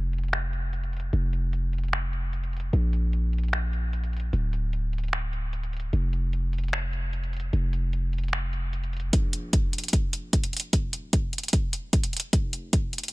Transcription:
Already playing: F1
0.13 closed hi-hat
0.18 closed hi-hat
0.24 closed hi-hat
0.28 closed hi-hat
0.33 finger snap, closed hi-hat
0.53 closed hi-hat
0.73 closed hi-hat
0.84 closed hi-hat
0.93 closed hi-hat
0.97 closed hi-hat
1.00 closed hi-hat
1.13 F1, closed hi-hat
1.33 closed hi-hat
1.53 closed hi-hat
1.73 closed hi-hat
1.78 closed hi-hat
1.84 closed hi-hat
1.88 closed hi-hat
1.93 finger snap, closed hi-hat
2.13 closed hi-hat
2.33 closed hi-hat
2.44 closed hi-hat
2.53 closed hi-hat
2.57 closed hi-hat
2.60 closed hi-hat
2.73 A#1, closed hi-hat
2.93 closed hi-hat
3.13 closed hi-hat
3.33 closed hi-hat
3.38 closed hi-hat
3.44 closed hi-hat
3.48 closed hi-hat
3.53 finger snap, closed hi-hat
3.73 closed hi-hat
3.93 closed hi-hat
4.04 closed hi-hat
4.13 closed hi-hat
4.17 closed hi-hat
4.20 closed hi-hat
4.33 D1, closed hi-hat
4.53 closed hi-hat
4.73 closed hi-hat
4.93 closed hi-hat
4.98 closed hi-hat
5.04 closed hi-hat
5.08 closed hi-hat
5.13 finger snap, closed hi-hat
5.33 closed hi-hat
5.53 closed hi-hat
5.63 closed hi-hat
5.73 closed hi-hat
5.77 closed hi-hat
5.80 closed hi-hat
5.93 F1, closed hi-hat
6.13 closed hi-hat
6.33 closed hi-hat
6.53 closed hi-hat
6.58 closed hi-hat
6.64 closed hi-hat
6.68 closed hi-hat
6.73 finger snap, closed hi-hat
6.93 closed hi-hat
7.13 closed hi-hat
7.24 closed hi-hat
7.33 closed hi-hat
7.37 closed hi-hat
7.40 closed hi-hat
7.53 F1, closed hi-hat
7.73 closed hi-hat
7.93 closed hi-hat
8.13 closed hi-hat
8.18 closed hi-hat
8.24 closed hi-hat
8.28 closed hi-hat
8.33 finger snap, closed hi-hat
8.53 closed hi-hat
8.73 closed hi-hat
8.84 closed hi-hat
8.93 closed hi-hat
8.97 closed hi-hat
9.00 closed hi-hat
9.13 A#1, kick, closed hi-hat
9.33 closed hi-hat
9.53 kick, closed hi-hat
9.73 closed hi-hat
9.78 closed hi-hat
9.84 closed hi-hat
9.88 closed hi-hat
9.93 kick, closed hi-hat
10.13 closed hi-hat
10.33 kick, closed hi-hat
10.44 closed hi-hat
10.53 closed hi-hat
10.57 closed hi-hat
10.60 closed hi-hat
10.73 D1, kick, closed hi-hat
10.93 closed hi-hat
11.13 kick, closed hi-hat
11.33 closed hi-hat
11.38 closed hi-hat
11.43 closed hi-hat
11.48 closed hi-hat
11.53 kick, closed hi-hat
11.73 closed hi-hat
11.93 kick, closed hi-hat
12.04 closed hi-hat
12.13 closed hi-hat
12.17 closed hi-hat
12.20 closed hi-hat
12.33 F1, kick, closed hi-hat
12.53 closed hi-hat
12.73 kick, closed hi-hat
12.93 closed hi-hat
12.98 closed hi-hat
13.03 closed hi-hat
13.08 closed hi-hat

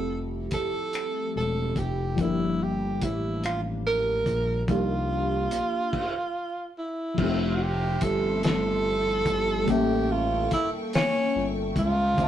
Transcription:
Already playing: F1 F3 A3 C4 E4 G4 A4
0.51 E1 A4, kick, closed hi-hat
0.93 finger snap, closed hi-hat
1.36 E1 A4
1.76 F1 G4, kick, closed hi-hat
2.15 G1 F3 G3, kick, closed hi-hat
2.20 A#3 D4 E4
2.24 G4
2.63 G4
3.01 A1 E4, kick, closed hi-hat
3.44 F4, finger snap, closed hi-hat
3.87 A#4
4.26 A#1, kick, closed hi-hat
4.67 C2 F3 A#3 D4 D#4 F4, kick, closed hi-hat
4.71 G4
5.51 A#1, closed hi-hat
5.93 kick, crash
6.78 E4
7.14 F3 G3 E5 A5 C6, kick, crash
7.19 F1 C4 E4
7.23 A3 G4
7.55 F#4
7.62 G4
8.01 G1 A4, kick, closed hi-hat
8.43 A4, snare, closed hi-hat
9.26 G1, kick, closed hi-hat
9.64 G3 A#3 G5 C#6, kick, closed hi-hat
9.68 A1 C#4 G4 E5
9.74 A4
10.12 F4
10.51 G1 E4, kick, closed hi-hat
10.93 C#4, snare, closed hi-hat
11.36 G1
11.76 C#2 F4, kick, closed hi-hat
12.14 D3 C4
12.18 D2 D4 C5 D5 E5 D6, kick, closed hi-hat
12.24 A5

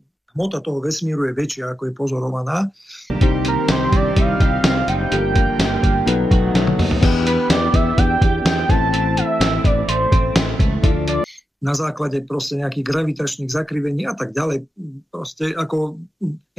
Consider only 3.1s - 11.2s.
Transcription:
Already playing: A#3 D4 G4
3.20 C2 D#3 G3 C4 D#4 G4 C5, kick, closed hi-hat
3.45 C4 A#4, closed hi-hat
3.68 C2 G4 C5, snare, closed hi-hat, tambourine
3.92 C2 C4 D5, kick, closed hi-hat
4.16 C2 D#4 F5, kick, closed hi-hat
4.40 C2 G4, kick, closed hi-hat
4.64 C2 C4, snare, closed hi-hat, tambourine
4.88 F#1 D#4 G5, closed hi-hat
5.10 G1 D3 F3 A#3 D4 F4 G4 A4, closed hi-hat
5.19 A#4
5.35 A#3, kick, closed hi-hat
5.59 G1 G4, snare, closed hi-hat, tambourine
5.83 G1 A#3, kick, closed hi-hat
6.06 B1 D#3 F#3 A3 B3 D#4 A4 B4, closed hi-hat
6.31 B1 F#4, kick, closed hi-hat
6.54 B1 A3 C#5, snare, closed hi-hat
6.67 high tom
6.78 D#2 D#4, mid tom, open hi-hat
6.91 floor tom
7.01 E2 E3 B3 D4 E4 G4 B4, kick, closed hi-hat, crash
7.26 B3 B4, closed hi-hat
7.50 E2 G4 D5, snare, closed hi-hat, tambourine
7.74 E2 B3 E5, kick, closed hi-hat
7.98 E2 D4 G5, kick, closed hi-hat
8.21 E2 G4, kick, closed hi-hat
8.45 E2 B3 G5, snare, closed hi-hat, tambourine
8.68 A1 E3 A3 C4 E4 A4 C5 A5, kick, closed hi-hat
8.93 E3 C4, closed hi-hat
9.16 E3 E5, closed hi-hat
9.40 A1 C4, snare, closed hi-hat, tambourine
9.64 A1 E3 D5, kick, closed hi-hat
9.88 A1 A3 C5, closed hi-hat
10.12 A1 C4, kick, closed hi-hat
10.36 A1 E3, snare, closed hi-hat, tambourine
10.59 C#2 A3, kick, closed hi-hat
10.82 D2 F3 A3 D4 E4 A4 D5, kick, closed hi-hat
10.89 F4
11.08 F3 D5, closed hi-hat

